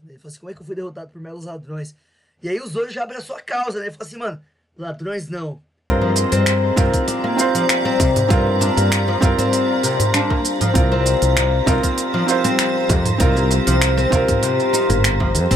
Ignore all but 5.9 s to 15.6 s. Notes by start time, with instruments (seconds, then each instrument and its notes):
Already playing: fretless electric bass G2, felt piano C4 F4 A#4, ambient pad G4 D5 F5 A#5, synth texture A#5
6.01 oud F3, darbuka ka
6.16 open hi-hat, darbuka ka, shaker
6.32 fretless electric bass G2, oud C4, open hi-hat, shaker
6.46 finger snap, open hi-hat, shaker
6.76 fretless electric bass G2, oud C3, felt piano C4 F4 A#4, kick, darbuka tek, shaker
6.94 kick, open hi-hat, shaker
7.08 oud D4, open hi-hat, shaker
7.24 oud A#3, darbuka tek
7.36 felt piano C4 F4, open hi-hat, darbuka ka, shaker
7.40 felt piano C5
7.55 oud F3, open hi-hat, shaker
7.69 finger snap, open hi-hat, shaker
7.85 oud C4
8.00 fretless electric bass C3, kick, open hi-hat, darbuka tek, shaker
8.16 open hi-hat, darbuka dum, shaker
8.28 fretless electric bass G2, oud C3, felt piano C4 F4, kick, open hi-hat, shaker
8.32 felt piano A#4
8.47 darbuka ka
8.61 oud D4, open hi-hat, darbuka ka, shaker
8.77 fretless electric bass G2, oud A#3, open hi-hat, shaker
8.92 finger snap, open hi-hat, shaker
9.08 oud F3
9.21 fretless electric bass G2, felt piano C4 F4, kick, darbuka tek, shaker
9.25 felt piano A#4
9.38 oud C4, open hi-hat, darbuka dum, shaker
9.52 open hi-hat, darbuka ka, shaker
9.83 oud C3, open hi-hat, shaker
10.00 open hi-hat, darbuka tek, darbuka dum, shaker
10.14 oud D4, finger snap, open hi-hat, shaker
10.30 oud A#3, kick, darbuka tek
10.45 open hi-hat, shaker
10.61 oud F3, open hi-hat, darbuka dum, shaker
10.74 fretless electric bass C2, felt piano C4 F4 A#4, ambient pad G4 C5 C6, kick, open hi-hat, shaker
10.92 oud C4, darbuka ka
11.06 open hi-hat, darbuka ka, shaker
11.22 fretless electric bass C2, open hi-hat, shaker
11.37 oud C3, finger snap, open hi-hat, shaker
11.66 fretless electric bass C2, felt piano C4 F4 A#4, oud D#4, kick, darbuka tek, shaker
11.83 oud A#3, kick, open hi-hat, shaker
11.98 open hi-hat, shaker
12.14 oud F3, darbuka tek
12.26 felt piano C4 F4 C5, open hi-hat, darbuka ka, shaker
12.44 oud C4, open hi-hat, shaker
12.59 finger snap, open hi-hat, shaker
12.89 fretless electric bass F2, oud C3, kick, open hi-hat, darbuka tek, shaker
13.06 open hi-hat, darbuka dum, shaker
13.18 fretless electric bass C2, felt piano C4 F4, oud D#4, kick, open hi-hat, shaker
13.22 felt piano A#4
13.36 oud A#3, darbuka ka, shaker
13.51 open hi-hat, darbuka ka, shaker
13.67 fretless electric bass C2, oud F3, open hi-hat, darbuka ka, shaker
13.82 finger snap, open hi-hat, shaker
13.98 oud C4, shaker
14.10 fretless electric bass C2, felt piano C4 F4 A#4, kick, darbuka tek, shaker
14.28 kick, open hi-hat, darbuka dum, shaker
14.43 oud C3, open hi-hat, darbuka ka, shaker
14.60 shaker
14.73 oud D#4, open hi-hat, shaker
14.89 fretless electric bass G1, oud A#3, open hi-hat, darbuka tek, darbuka dum, shaker
15.04 finger snap, open hi-hat, shaker
15.20 oud F3, kick, darbuka tek
15.35 fretless electric bass F2, open hi-hat, shaker
15.51 fretless electric bass G1, oud C4, open hi-hat, darbuka dum, shaker